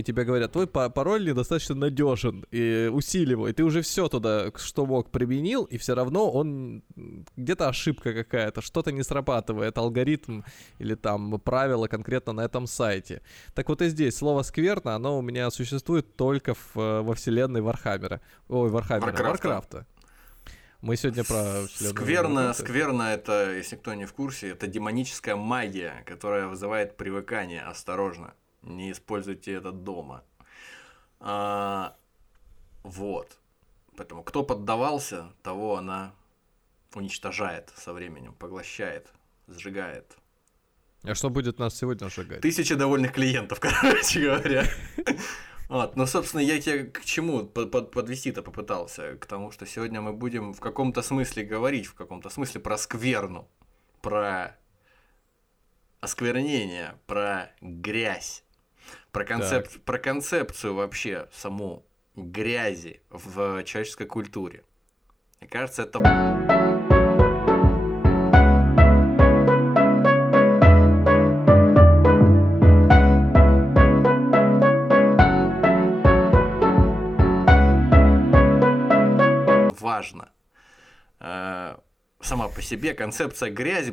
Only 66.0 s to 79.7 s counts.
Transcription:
66.04 F#1 E3 F#3 A3 C#4 E4 F#4 A4 F#5
66.49 F#3 C#4 E4 A4 E5
66.90 A1 F#3 C#4 E4 A4 C#5
67.19 F#1 B4
67.47 F#3 C#4 E4 A4
67.64 G#1
68.04 F#1 F#3 C#4 E4 A4
68.33 C#2 C#3 G#3 B3 C#4 E4 B4 F#5
68.78 C#2 G#3 C#4 E4 B4 E5
69.19 B1 G#3 C#4 E4 B4 C#5
69.48 B4
69.76 G#3 C#4 E4 B4 E5
70.05 C#5
70.33 G#3 C#4 E4 B4 C#5
70.62 E2 D3 G#3 D4 E4 B4 E5
71.06 G#3 D4 E4 B4 C#5
71.47 F#2 G#3 D4 E4 B4 D5
71.76 E2 D5
72.04 G#3 D4 E4 B4
72.21 F#2
72.62 E2 G#3 D4 E4 B4
72.90 C#2 C#3 G#3 B3 C#4 E4 B4 F#5
73.35 C#2 G#3 C#4 E4 B4 E5
73.76 B1 G#3 C#4 E4 B4 C#5
74.05 B4
74.33 G#3 C#4 E4 B4 E5
74.62 C#5
74.90 G#3 C#4 E4 B4 C#5
75.19 F#1 E3 F#3 A3 C#4 E4 F#4 A4 F#5
75.63 F#3 C#4 E4 A4 E5
76.04 A1 F#3 C#4 E4 A4 C#5
76.33 F#1 B4
76.62 F#3 C#4 E4 A4
76.78 G#1
77.19 F#1 F#3 C#4 E4 A4
77.47 C#2 C#3 G#3 B3 C#4 E4 B4 F#5
77.92 C#2 G#3 C#4 E4 B4 E5
78.33 B1 G#3 C#4 E4 B4 C#5
78.62 B4
78.90 G#3 C#4 E4 B4 E5
79.19 C#5
79.47 G#3 C#4 E4 B4 C#5

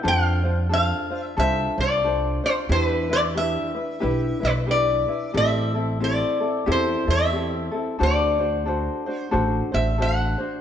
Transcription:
0.03 F2 D4 F4 A4 C5
0.08 F5
0.44 D4 F4 C5
0.69 D4 F4 A4 C5
0.73 F5
1.10 D4 F4 C5
1.20 E5
1.37 C2 D4 F4 A4 C5 E5
1.78 C2 D4 F4 C5 D5
2.04 D4 F4 A4 C5
2.44 D4 F4 C5
2.69 E2 D4 E4 G4 B4 C5
2.83 B4
3.09 D4 E4 B4 D5
3.35 D4 E4 G4 B4 E5
3.74 D4 E4 B4
4.00 B1 D4 E4 G4 B4
4.40 B1 D4 E4 B4
4.45 B4
4.66 D4 E4 G4 B4
4.71 D5
5.08 D4 E4 B4
5.34 A1 C4 E4 G4 A4 E5
5.74 C4 E4 A4
6.00 C4 E4 G4 A4 D5
6.40 C4 E4 A4
6.66 E2 C4 E4 G4 A4
6.72 C5
7.07 E2 C4 E4 A4 E5
7.32 C4 E4 G4 A4
7.71 C4 E4 A4
7.99 D2 D4 F#4 A4 C5
8.03 D5
8.39 D4 F#4 C5
8.66 D4 F#4 A4 C5
9.06 D4 F#4 C5
9.20 C5
9.31 A1 D4 F#4 A4 C5
9.72 A1 D4 F#4 C5 E5
9.98 D4 F#4 A4 C5
10.02 F#5
10.38 D4 F#4 C5

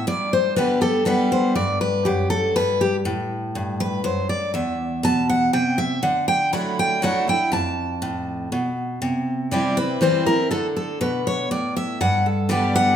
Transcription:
0.07 G2 D5
0.33 C5
0.56 D3 G3 B3 G4 B4
0.81 B3 G4 A4
1.05 D3 G3 B3 G4 B4
1.32 C5
1.55 G2 D5
1.81 B4
2.05 F#2 G4
2.30 A4
2.56 G2 B4
2.81 G4
3.05 A2
3.55 G2
3.80 B4
4.04 F#2 C5
4.29 D5
4.54 E2 E5
5.03 B2 A5
5.30 F#5
5.53 C3 G5
5.78 E5
6.03 D3 F#5
6.28 G5
6.53 F#3 A3 D4 E4 B5
6.79 G5
7.02 F#3 A3 D4 E4 F#5
7.28 D4 E4 G5
7.52 F2 A5
8.02 A2
8.52 B2
9.02 C3
9.51 E3 G3 C4 E4 D5
9.77 C4 E4 B4
10.01 E3 G3 C4 E4 C5
10.26 C4 E4 A#4
10.51 D3 A4
10.77 A4
11.01 B2 B4
11.27 C#5
11.51 A2 D5
11.77 E5
12.01 G2 F#5
12.26 A4
12.49 D3 G3 B3 G4 D5
12.76 F#5

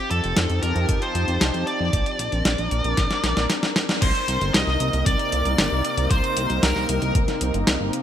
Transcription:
Already playing: F3 C4 D#4 G4 A5
0.11 F2 A4, closed hi-hat
0.24 F1, closed hi-hat
0.36 F2, snare, closed hi-hat
0.50 F2, closed hi-hat
0.63 F2 A#4, closed hi-hat
0.76 F2, closed hi-hat
0.89 F2, kick, closed hi-hat
1.02 C5, closed hi-hat
1.15 F2, closed hi-hat
1.28 F2, closed hi-hat
1.41 C2, snare, closed hi-hat
1.54 F2, closed hi-hat
1.67 D5, closed hi-hat
1.80 F2
1.93 A#1 D4 A#4, kick, closed hi-hat
2.06 closed hi-hat
2.19 A#1, closed hi-hat
2.32 A#1, closed hi-hat
2.45 A#1, snare, closed hi-hat
2.58 A#1, closed hi-hat
2.71 A#1, closed hi-hat
2.84 A#1, closed hi-hat
2.97 A#1, kick, snare, closed hi-hat
3.11 snare, closed hi-hat
3.23 A#1, snare, closed hi-hat
3.37 A#1, snare, closed hi-hat
3.50 snare, closed hi-hat
3.63 snare, closed hi-hat
3.76 snare, closed hi-hat
3.89 snare, closed hi-hat
4.02 C2 C3 A#3 C4 D#4 A#4 C5 C6, kick, closed hi-hat, crash
4.15 closed hi-hat
4.28 C2, closed hi-hat
4.41 G1, closed hi-hat
4.54 C2 D#5 D#6, snare, closed hi-hat
4.67 C2, snare
4.80 C2, closed hi-hat
4.93 C2, closed hi-hat
5.06 C2 D5 D6, kick, closed hi-hat
5.19 closed hi-hat
5.32 C2, closed hi-hat
5.45 C2, closed hi-hat
5.58 G1, snare, closed hi-hat
5.72 C2
5.85 closed hi-hat
5.97 C2, closed hi-hat
6.11 C2 C5 C6, kick, closed hi-hat
6.24 closed hi-hat
6.37 C2, closed hi-hat
6.50 C2, closed hi-hat
6.63 C2 A#4 A#5, snare, closed hi-hat
6.76 C2, snare
6.89 C2, closed hi-hat
7.02 C2, closed hi-hat
7.15 C2, kick, closed hi-hat
7.28 snare, closed hi-hat
7.41 C2, closed hi-hat
7.54 G1, closed hi-hat
7.67 C2, snare, closed hi-hat
7.80 G1
7.93 closed hi-hat

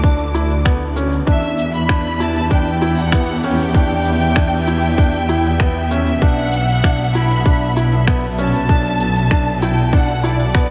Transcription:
Already playing: D2 D3 A3 F#4 A4 D6
0.03 D4, kick, shaker
0.19 shaker
0.34 E4, shaker
0.50 shaker
0.65 B3, finger snap, kick, shaker
0.81 shaker
0.96 C#4, shaker
1.12 shaker
1.27 E2 E3 D4 E5, kick, shaker
1.43 shaker
1.58 shaker
1.74 B5, shaker
1.89 B3 D4, finger snap, kick, shaker
2.05 shaker
2.09 G4 E5
2.20 E4 A5, shaker
2.35 shaker
2.51 D4 G5, kick, shaker
2.66 shaker
2.81 E4, shaker
2.97 F#5, shaker
3.12 B3, finger snap, kick, shaker
3.28 shaker
3.43 C#4 G5, shaker
3.59 shaker
3.74 D4, kick, shaker
3.89 shaker
4.05 shaker
4.20 shaker
4.36 D4, finger snap, kick, shaker
4.52 shaker
4.67 E4, shaker
4.83 shaker
4.98 D4, kick, shaker
5.13 shaker
5.29 E4, shaker
5.45 shaker
5.60 B3, finger snap, kick, shaker
5.75 shaker
5.91 C#4 E5, shaker
6.07 shaker
6.22 B1 B2 D4 F#5, kick, shaker
6.38 shaker
6.53 shaker
6.68 shaker
6.84 D4, finger snap, kick, shaker
6.99 shaker
7.09 A4
7.15 E4 B5, shaker
7.30 shaker
7.45 D4, kick, shaker
7.61 shaker
7.77 E4, shaker
7.92 shaker
8.07 B3, finger snap, kick, shaker
8.23 shaker
8.38 C#4 A5, shaker
8.54 shaker
8.69 D4, kick, shaker
8.85 shaker
9.00 shaker
9.16 shaker
9.31 D4, finger snap, kick, shaker
9.47 shaker
9.62 E4 G5, shaker
9.78 shaker
9.93 D4 F#5, kick, shaker
10.08 shaker
10.24 E4 D5, shaker
10.39 shaker
10.55 B3, finger snap, kick, shaker

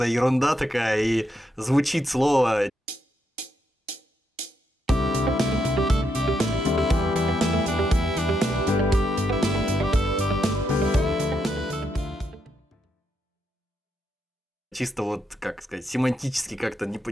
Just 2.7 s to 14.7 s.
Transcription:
2.88 closed hi-hat
3.38 closed hi-hat
3.89 closed hi-hat
4.39 closed hi-hat
4.89 C2 D3 G3 C4 E4 G4 D5 E5 C6, kick, closed hi-hat
5.14 C2, muted clean electric guitar stroke, closed hi-hat
5.27 C4 E4
5.39 C2 E4, snare, closed hi-hat
5.52 A3
5.65 C2, muted clean electric guitar stroke, closed hi-hat
5.77 G3 G4
5.89 C2 A3 A4, kick, closed hi-hat
6.03 muted clean electric guitar stroke
6.15 C2 G4, closed hi-hat
6.28 G3
6.40 A1 A3 E4, snare, closed hi-hat
6.52 muted clean electric guitar stroke
6.65 D#2 D3 G3 C4 E4, closed hi-hat
6.77 G3 E4
6.90 E2 E3 G3 B3 G4 B4 E5 B5, kick, closed hi-hat
7.15 E2 E4, muted clean electric guitar stroke, closed hi-hat
7.28 B3
7.41 E2 E4, snare, closed hi-hat
7.53 A3
7.66 E2 D4, muted clean electric guitar stroke, closed hi-hat
7.79 G3
7.91 E2 A3 E4, kick, closed hi-hat
8.04 muted clean electric guitar stroke
8.16 E2 D4, closed hi-hat
8.29 G3
8.41 B1 A3 D4, snare, closed hi-hat
8.54 muted clean electric guitar stroke
8.67 G1 D3 G3 B3 G4 D5, closed hi-hat
8.79 G3
8.92 G3 G4, kick, closed hi-hat
9.17 G1, muted clean electric guitar stroke, closed hi-hat
9.29 B3 E4
9.43 G1 E4, snare, closed hi-hat
9.55 A3
9.68 G1, muted clean electric guitar stroke, closed hi-hat
9.80 G3 G4
9.93 G1 A3 A4, kick, closed hi-hat
10.05 muted clean electric guitar stroke
10.18 G1 G4, closed hi-hat
10.31 G3
10.43 G1 A3, snare, closed hi-hat
10.56 muted clean electric guitar stroke
10.69 C#2 D3 G3 B3 G4, open hi-hat
10.82 G3 E4
10.94 D2 D3 F3 A3 D4 E4 E5 A5, kick, closed hi-hat
11.19 D2, muted clean electric guitar stroke, closed hi-hat
11.32 C4
11.44 D2 B4, snare, closed hi-hat
11.57 A3
11.70 D2 A4, muted clean electric guitar stroke, closed hi-hat
11.82 G3
11.95 D2 F3 F4, kick, closed hi-hat
12.08 muted clean electric guitar stroke
12.20 D2, kick, closed hi-hat
12.33 A3
12.46 B1 A3, high tom
12.59 muted clean electric guitar stroke
12.71 C#2 D3 F3 A3 E4, mid tom
12.84 G3, floor tom

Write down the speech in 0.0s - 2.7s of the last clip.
ерунда такая, и звучит слово